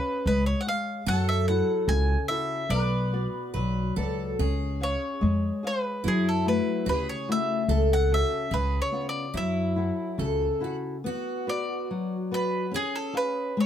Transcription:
Already playing: nylon-string guitar C#4 G#4 C#5 F5, twelve-string acoustic guitar G#4, mandolin B4
0.26 upright bass C#2, nylon-string guitar G#3, mandolin B4
0.46 mandolin C#5
0.61 mandolin F#5
0.67 nylon-string guitar G#4 C#5 F5, mandolin F5
1.06 upright bass F#2, nylon-string guitar F#3, twelve-string acoustic guitar A4, mandolin F#5
1.29 mandolin E5
1.48 nylon-string guitar E4 F#4 A4, mandolin F#5
1.88 upright bass C#2, nylon-string guitar C#3, mandolin G#5
2.28 nylon-string guitar E4 F#4 A4, mandolin E5
2.70 upright bass B1, nylon-string guitar B3, twelve-string acoustic guitar B4, mandolin D5
3.13 nylon-string guitar F#4 B4 D5
3.54 upright bass B1, nylon-string guitar F#3, twelve-string acoustic guitar B4
3.96 upright bass C#2, nylon-string guitar F#4 B4 D5, twelve-string acoustic guitar A4
4.39 upright bass C#2, nylon-string guitar C#4, twelve-string acoustic guitar G#4
4.80 nylon-string guitar G#4 C#5 F5, mandolin C#5
5.21 upright bass F2, nylon-string guitar G#3
5.63 nylon-string guitar G#4 C#5 F5, mandolin B4
6.04 upright bass F#2, nylon-string guitar F#3, twelve-string acoustic guitar E4
6.08 mandolin G#4
6.29 mandolin A4
6.45 nylon-string guitar A3 E4 F#4, mandolin B4
6.85 upright bass D2, nylon-string guitar C#3, twelve-string acoustic guitar G#4
6.89 mandolin B4
7.09 mandolin C#5
7.28 nylon-string guitar A3 E4 F#4, mandolin E5
7.68 upright bass C#2, nylon-string guitar C#3, twelve-string acoustic guitar A4
7.93 mandolin F#5
8.11 nylon-string guitar C#4 F#4 A4, mandolin E5
8.51 upright bass C#2, nylon-string guitar C#3, twelve-string acoustic guitar G#4, mandolin B4
8.82 mandolin C#5
8.92 nylon-string guitar B3 C#4 F4
9.09 mandolin D5
9.34 upright bass F#2, nylon-string guitar F#3, twelve-string acoustic guitar E4, mandolin E5
9.76 nylon-string guitar E4 F#4 A4
10.18 upright bass C#2, nylon-string guitar C#3, twelve-string acoustic guitar A4
10.61 nylon-string guitar E4 F#4 A4, twelve-string acoustic guitar F#4
11.04 nylon-string guitar B3, twelve-string acoustic guitar F#4
11.47 nylon-string guitar F#4 B4 D5, mandolin D5
11.91 nylon-string guitar F#3
12.31 nylon-string guitar F#4 B4 D5, mandolin B4
12.71 nylon-string guitar C#4, twelve-string acoustic guitar G#4
12.76 mandolin G#4
12.96 mandolin A4
13.13 nylon-string guitar G#4 C#5 F5, mandolin B4
13.57 nylon-string guitar G#3, mandolin C#5

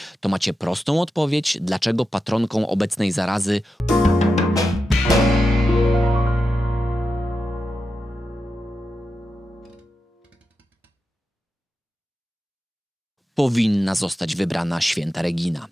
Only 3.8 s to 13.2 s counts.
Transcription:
Already playing: upright bass A#1, grand piano G#4 C#5
3.88 grand piano G#3 A#3 C#4 F4, open hi-hat
4.04 upright bass F2, high tom
4.21 high tom
4.38 high tom
4.56 snare
4.73 upright bass C#2
4.90 upright bass C2, kick, crash
5.05 grand piano A#2
5.09 upright bass A#1, grand piano G#3 A#3 C#5, snare, crash
5.18 grand piano C#4
5.69 grand piano F4
5.76 grand piano A#4
5.84 grand piano C#5
5.94 grand piano F5
6.03 grand piano A#5
6.14 grand piano C#6
6.26 grand piano F6

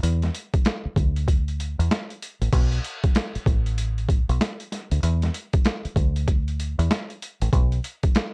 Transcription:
0.03 fingered electric bass E2, closed hi-hat
0.22 snare, closed hi-hat
0.34 closed hi-hat
0.54 kick, closed hi-hat
0.65 snare, closed hi-hat
0.85 muted fingered electric bass stroke
0.96 fingered electric bass D2, kick, closed hi-hat
1.16 closed hi-hat
1.28 kick, closed hi-hat
1.48 closed hi-hat
1.60 closed hi-hat
1.79 fingered electric bass E2, closed hi-hat
1.91 snare, closed hi-hat
2.10 closed hi-hat
2.22 closed hi-hat
2.41 fingered electric bass A1, closed hi-hat
2.53 fingered electric bass B1, kick, closed hi-hat, crash
2.72 closed hi-hat
2.84 closed hi-hat
3.03 kick, closed hi-hat
3.15 snare, closed hi-hat
3.35 muted fingered electric bass stroke, closed hi-hat
3.46 fingered electric bass A1, kick, closed hi-hat
3.66 closed hi-hat
3.78 closed hi-hat
3.98 closed hi-hat
4.09 kick, closed hi-hat
4.29 fingered electric bass B1, closed hi-hat
4.41 snare, closed hi-hat
4.60 closed hi-hat
4.72 snare, closed hi-hat
4.92 fingered electric bass D2, closed hi-hat
5.03 fingered electric bass E2, closed hi-hat
5.22 snare, closed hi-hat
5.34 closed hi-hat
5.53 kick, closed hi-hat
5.65 snare, closed hi-hat
5.85 muted fingered electric bass stroke, closed hi-hat
5.96 fingered electric bass D2, kick, closed hi-hat
6.16 closed hi-hat
6.28 kick, closed hi-hat
6.48 closed hi-hat
6.60 closed hi-hat
6.79 fingered electric bass E2, closed hi-hat
6.91 snare, closed hi-hat
7.10 closed hi-hat
7.22 closed hi-hat
7.41 fingered electric bass A1, closed hi-hat
7.53 fingered electric bass B1, kick, closed hi-hat
7.72 closed hi-hat
7.84 closed hi-hat
8.03 kick, closed hi-hat
8.15 snare, closed hi-hat

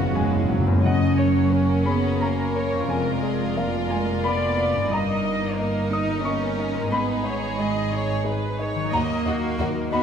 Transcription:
Already playing: double bass section F#1, harp F#2 C#3 D#3 B3 D#4 B4 C#5 D#5 C#6, grand piano F#2 C#3 B3 F#4 F5, french horn section D#3 B3, cello section F3, viola section B3, violin section C#4 F#4 F#5, oboe F#4, clarinet F#4, flute B4
0.06 timpani F#2
0.13 timpani F#2, viola section G#3, cello section G#3, grand piano F#4 G#5, harp B4
0.21 timpani F#2
0.29 timpani F#2, grand piano E4, harp C#5
0.36 timpani F#2
0.44 timpani F#2, grand piano F#4
0.49 timpani F#2, viola section F#3, harp B3
0.59 timpani F#2
0.66 harp F#2 C#3, timpani F#2, grand piano B3
0.75 timpani F#2, harp C#4
0.80 double bass section F#1, cello section F#3, violin section C#4, harp C#5, viola section D#5
0.85 grand piano F#2 F#5, violin section A#4 C#5
1.17 grand piano C#4 C#5, viola section C#5
1.52 grand piano A#3 C#4 C#5, viola section A#4
1.86 cello section B3, grand piano C#4 C#5 B5, viola section G#4
2.21 grand piano A#3 C#4 C#5 A#5, cello section A#3, viola section A#4
2.55 grand piano C#4 C#5, viola section C#5
2.71 harp F2
2.75 harp A#4
2.80 harp F4
2.84 double bass section F1, harp D5
2.89 grand piano F2 G#5, cello section G#3, violin section F4 D5, viola section A#4
3.22 grand piano F4 D5, viola section G#4
3.56 cello section F3, grand piano A#3 F4 D5 F5, viola section A#4
3.89 cello section G#3, grand piano F4 D5 G#5
4.23 grand piano A#2 F4 D5 B5, cello section B3, viola section D5
4.57 grand piano F4 D5
4.72 harp G2
4.77 harp A#3
4.81 harp D#4
4.86 double bass section G1, violin section D#4, harp D#5
4.90 grand piano G2 A#5, cello section A#3, violin section A#4 D#5, viola section D#5
5.24 grand piano D#4 D#5
5.57 grand piano A#3 D#4 D#5, viola section A#4
5.91 cello section D#4, grand piano D#4 D#5 D#6
6.24 grand piano A#3 D#4 D#5 C#6, viola section B3, cello section C#4
6.58 grand piano D#4 D#5, viola section A#4
6.74 harp G#2
6.79 harp G#3
6.83 harp D#4
6.88 harp D#5
6.92 double bass section G#1, grand piano G#2 B5, cello section B3, violin section G#4, viola section B4
7.23 grand piano D#4 D#5, viola section C#5
7.58 grand piano G#3 D#4 D#5 G#5, cello section G#3, viola section D#5
7.92 grand piano D#4 D#5, viola section C#5
8.24 grand piano G#3 D#4 D#5, viola section B4
8.59 grand piano D#4 D#5, viola section C#5
8.75 harp D#3
8.80 harp F#3
8.84 harp D#4
8.88 grand piano D#2, harp D#5, violin section D#5
8.93 double bass section D#2, cello section A#3, violin section D#4 F#4, viola section D#5, grand piano A#5
9.25 double bass section D#2, grand piano D#4 D#5, violin section D#4 F#4 D#5, viola section F#4
9.59 double bass section D#2, grand piano F#3 D#4 D#5, violin section D#4 F#4 D#5, viola section A#4
9.92 double bass section D#2, cello section B3, grand piano D#4 D#5 B5, violin section D#4 F#4 D#5, viola section F#4

